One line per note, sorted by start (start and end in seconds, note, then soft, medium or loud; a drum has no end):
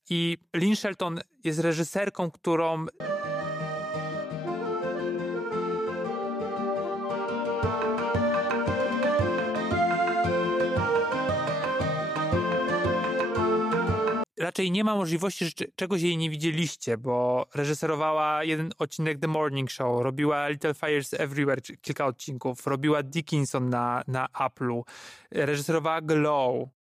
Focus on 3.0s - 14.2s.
3.04 3.23 C4 soft
3.04 3.23 D#4 soft
3.04 3.40 D5 medium
3.08 3.22 G3 soft
3.23 3.40 D#3 medium
3.23 3.40 G3 medium
3.23 3.40 C4 medium
3.23 3.39 D#4 medium
3.37 3.60 D#4 medium
3.37 4.24 D#5 medium
3.41 3.58 D#3 medium
3.41 3.59 G3 soft
3.41 3.60 C4 medium
3.59 3.76 D#3 medium
3.59 3.77 G3 medium
3.59 3.76 C4 medium
3.59 3.75 D#4 medium
3.76 3.93 G3 soft
3.76 3.94 C4 soft
3.76 3.93 D#4 soft
3.93 4.13 D#3 medium
3.93 4.13 G3 medium
3.93 4.12 C4 medium
3.93 4.11 D#4 medium
4.12 4.30 G3 soft
4.12 4.30 C4 soft
4.12 4.29 D#4 medium
4.30 4.46 D#3 medium
4.30 4.47 G3 medium
4.30 4.46 C4 medium
4.30 4.48 D#4 medium
4.45 4.66 F3 medium
4.45 4.65 A3 medium
4.45 4.66 C4 medium
4.45 4.60 F4 medium
4.45 4.64 F4 medium
4.61 4.82 A4 medium
4.61 4.65 A#4 soft
4.65 4.82 A3 soft
4.65 4.82 C4 soft
4.65 4.82 F4 medium
4.81 4.99 F3 medium
4.81 4.98 A3 medium
4.81 4.99 C4 medium
4.81 4.98 F4 medium
4.81 4.95 C5 medium
4.95 5.15 C5 medium
4.95 4.99 D5 medium
4.99 5.17 F3 soft
4.99 5.18 A3 medium
4.99 5.18 C4 soft
4.99 5.18 F4 medium
5.17 5.35 F3 medium
5.17 5.35 A3 medium
5.17 5.35 C4 medium
5.17 5.34 F4 medium
5.17 5.35 C5 medium
5.34 5.51 A3 soft
5.34 5.51 C4 soft
5.34 5.52 F4 soft
5.34 5.52 A#4 medium
5.50 5.71 F3 medium
5.50 5.71 A3 medium
5.50 5.71 C4 medium
5.50 5.70 F4 medium
5.50 5.88 A4 medium
5.71 5.88 A3 soft
5.71 5.87 C4 soft
5.71 5.88 F4 soft
5.86 6.04 F3 medium
5.86 6.05 A3 medium
5.86 6.05 C4 medium
5.86 6.05 F4 medium
5.86 6.04 C5 medium
6.03 6.24 G3 medium
6.03 6.23 A#3 medium
6.03 6.23 D4 medium
6.03 6.39 G4 medium
6.03 6.21 G4 medium
6.23 6.39 A#3 soft
6.23 6.40 D4 soft
6.23 6.40 G4 soft
6.39 6.57 G3 medium
6.39 6.56 A#3 medium
6.39 6.56 D4 soft
6.39 6.55 G4 medium
6.39 6.45 A4 medium
6.44 6.80 G4 medium
6.56 6.74 G3 soft
6.56 6.75 A#3 soft
6.56 6.75 D4 medium
6.56 6.76 G4 medium
6.75 6.93 G3 medium
6.75 6.93 A#3 medium
6.75 6.92 D4 medium
6.75 6.91 G4 medium
6.83 6.87 F4 soft
6.83 7.25 G4 medium
6.92 7.09 A#3 soft
6.92 7.09 D4 soft
6.92 7.09 G4 soft
7.03 7.12 C6 soft
7.09 7.29 G3 medium
7.09 7.29 A#3 medium
7.09 7.28 A#3 medium
7.09 7.28 D4 medium
7.09 7.27 G4 medium
7.09 7.43 A#4 medium
7.09 7.46 A#5 medium
7.28 7.44 A#3 soft
7.28 7.44 C4 medium
7.28 7.44 D4 soft
7.28 7.45 G4 medium
7.44 7.61 G3 medium
7.44 7.61 A#3 medium
7.44 7.62 D4 medium
7.44 7.63 G4 medium
7.44 7.54 A#4 medium
7.44 7.65 A#5 medium
7.56 7.62 A#4 soft
7.62 7.82 G3 medium
7.62 7.96 A3 medium
7.62 7.82 A#3 medium
7.62 7.81 D4 medium
7.62 7.80 G4 medium
7.62 7.99 A4 medium
7.62 7.98 A5 medium
7.62 bodhran medium
7.82 7.97 A#3 soft
7.82 7.97 D4 soft
7.82 7.98 G4 medium
7.82 bodhran medium
7.97 8.14 G3 medium
7.97 8.14 A#3 medium
7.97 8.14 D4 medium
7.97 8.13 G4 medium
7.97 8.15 A#4 medium
7.97 8.18 A#5 medium
7.97 bodhran soft
8.14 8.33 G3 medium
8.14 8.34 A#3 medium
8.14 8.48 D4 medium
8.14 8.34 D4 medium
8.14 8.34 G4 medium
8.14 8.48 D5 medium
8.14 8.52 D6 medium
8.14 bodhran loud
8.34 8.51 G3 medium
8.34 8.51 A#3 medium
8.34 8.50 D4 medium
8.34 8.48 G4 medium
8.34 bodhran medium
8.49 8.67 A#3 medium
8.49 8.65 A#3 soft
8.49 8.66 D4 soft
8.49 8.66 G4 soft
8.49 8.67 A#4 medium
8.49 8.68 A#5 medium
8.49 bodhran medium
8.66 8.86 G3 medium
8.66 8.86 A#3 medium
8.66 8.79 C4 medium
8.66 8.86 D4 medium
8.66 8.85 G4 medium
8.66 9.04 C5 loud
8.66 9.04 C6 medium
8.66 bodhran medium
8.80 8.91 C4 medium
8.86 9.03 A#3 medium
8.86 9.03 D4 medium
8.86 9.03 G4 medium
8.92 9.03 C4 medium
9.03 9.20 G3 medium
9.03 9.20 A#3 medium
9.03 9.18 D4 medium
9.03 9.20 D4 medium
9.03 9.21 G4 medium
9.03 9.20 D5 loud
9.03 9.19 D6 medium
9.03 bodhran medium
9.19 9.39 F3 medium
9.19 9.38 A3 medium
9.19 9.52 C4 medium
9.19 9.39 C4 medium
9.19 9.37 F4 medium
9.19 9.53 C5 loud
9.19 9.24 D6 medium
9.19 bodhran loud
9.23 9.56 C6 medium
9.38 9.56 A3 medium
9.38 9.55 C4 soft
9.38 9.55 F4 medium
9.38 bodhran medium
9.55 9.72 F3 medium
9.55 9.71 A3 medium
9.55 9.71 C4 medium
9.55 9.70 D#4 medium
9.55 9.70 F4 medium
9.55 9.73 D#5 medium
9.55 9.72 D#6 medium
9.55 bodhran medium
9.71 9.90 F3 medium
9.71 9.91 A3 medium
9.71 9.91 C4 medium
9.71 10.20 F4 medium
9.71 9.91 F4 medium
9.71 10.26 F5 loud
9.71 10.25 F6 medium
9.71 bodhran medium
9.91 10.08 F3 medium
9.91 10.08 A3 medium
9.91 10.08 C4 medium
9.91 10.06 F4 medium
9.91 bodhran medium
10.07 10.24 A3 soft
10.07 10.23 C4 soft
10.07 10.24 F4 soft
10.07 bodhran medium
10.24 10.43 F3 medium
10.24 10.43 A3 loud
10.24 10.57 C4 medium
10.24 10.43 C4 medium
10.24 10.42 F4 loud
10.24 10.59 C5 loud
10.24 10.59 C6 medium
10.24 bodhran medium
10.43 10.60 A3 medium
10.43 10.60 C4 soft
10.43 10.59 F4 medium
10.60 10.76 F3 medium
10.60 10.76 A3 medium
10.60 10.76 C4 medium
10.60 10.77 F4 medium
10.60 10.68 C5 loud
10.60 10.78 C6 medium
10.60 bodhran medium
10.70 10.76 C5 medium
10.75 10.95 C3 medium
10.75 10.95 D#3 medium
10.75 10.95 G3 medium
10.75 10.94 A#3 medium
10.75 10.94 C4 medium
10.75 10.93 D#4 medium
10.75 11.13 A#4 loud
10.75 10.94 A#5 medium
10.75 bodhran medium
10.94 11.10 G3 soft
10.94 11.11 A#3 medium
10.94 11.11 C4 medium
10.94 11.11 D#4 medium
10.94 11.13 A#5 loud
10.94 bodhran medium
11.11 11.28 D#3 medium
11.11 11.28 G3 medium
11.11 11.27 C4 medium
11.11 11.27 D#4 medium
11.11 11.28 C5 loud
11.11 11.30 C6 medium
11.11 bodhran soft
11.28 11.48 C3 medium
11.28 11.45 D#3 medium
11.28 11.46 G3 medium
11.28 11.47 C4 medium
11.28 11.47 D#4 medium
11.28 11.46 D#4 medium
11.28 11.57 D#5 medium
11.28 11.66 D#6 medium
11.28 bodhran medium
11.46 11.63 D#3 medium
11.46 11.64 G3 medium
11.46 11.63 C4 medium
11.46 11.63 D4 medium
11.46 11.62 D#4 medium
11.46 bodhran medium
11.60 11.79 C4 medium
11.60 11.80 D#4 medium
11.60 11.64 D5 medium
11.64 11.79 G3 soft
11.64 11.79 C4 soft
11.64 11.79 C5 loud
11.64 11.83 C6 medium
11.64 bodhran medium
11.79 11.99 C3 medium
11.79 11.99 D#3 medium
11.79 11.99 G3 medium
11.79 11.99 C4 medium
11.79 11.98 D#4 medium
11.79 12.14 D#4 medium
11.79 12.16 D#5 medium
11.79 12.15 D#6 medium
11.79 bodhran medium
11.99 12.14 G3 soft
11.99 12.15 C4 medium
11.99 12.16 D#4 medium
12.15 12.31 D#3 medium
12.15 12.31 G3 medium
12.15 12.31 C4 medium
12.15 12.31 D#4 medium
12.15 12.33 D#4 medium
12.15 12.33 D#5 loud
12.15 12.31 D#6 medium
12.15 bodhran medium
12.31 12.51 F3 medium
12.31 12.51 A3 medium
12.31 12.51 C4 medium
12.31 12.65 C4 medium
12.31 12.49 F4 medium
12.31 12.69 C5 loud
12.31 12.37 D6 medium
12.31 bodhran medium
12.36 12.70 C6 medium
12.51 12.68 A3 medium
12.51 12.67 C4 soft
12.51 12.67 F4 medium
12.51 bodhran medium
12.67 12.84 F3 medium
12.67 12.83 A3 medium
12.67 12.83 C4 medium
12.67 12.85 D4 medium
12.67 12.82 F4 medium
12.67 12.83 D5 loud
12.67 12.86 D6 medium
12.83 13.01 F3 medium
12.83 13.03 A3 medium
12.83 13.02 C4 medium
12.83 13.17 C4 medium
12.83 13.03 F4 medium
12.83 13.31 C5 loud
12.83 13.13 C6 medium
12.83 bodhran loud
13.02 13.19 F3 medium
13.02 13.19 A3 medium
13.02 13.20 C4 medium
13.02 13.18 F4 medium
13.02 bodhran medium
13.19 13.37 A3 soft
13.19 13.35 A#3 medium
13.19 13.36 C4 soft
13.19 13.36 F4 soft
13.19 bodhran medium
13.31 13.37 A#4 medium
13.35 13.55 F3 medium
13.35 13.68 A3 medium
13.35 13.55 A3 medium
13.35 13.56 C4 medium
13.35 13.54 F4 medium
13.35 13.73 A4 medium
13.35 13.41 C6 medium
13.35 bodhran medium
13.40 13.69 A5 medium
13.55 13.72 A3 medium
13.55 13.71 C4 soft
13.55 13.71 F4 medium
13.71 13.88 F3 medium
13.71 13.89 A3 medium
13.71 13.87 A#3 medium
13.71 13.88 C4 medium
13.71 13.89 F4 medium
13.71 13.89 A#4 loud
13.71 bodhran medium
13.83 13.91 G5 medium
13.87 14.07 G3 medium
13.87 14.24 A3 medium
13.87 14.07 A#3 medium
13.87 14.07 D4 medium
13.87 14.05 G4 medium
13.87 14.24 A4 medium
13.87 14.23 A5 medium
13.87 bodhran medium
14.07 14.23 A#3 medium
14.07 14.24 D4 medium
14.07 14.23 G4 medium
14.07 bodhran medium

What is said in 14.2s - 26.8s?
raczej nie ma możliwości, że cze- czegoś jej nie widzieliście, bo reżyserowała jeden odcinek The Morning Show, robiła Little Fires Everywhere kilka odcinków, robiła Dickinson na, na Apple'u, reżyserowała Glow.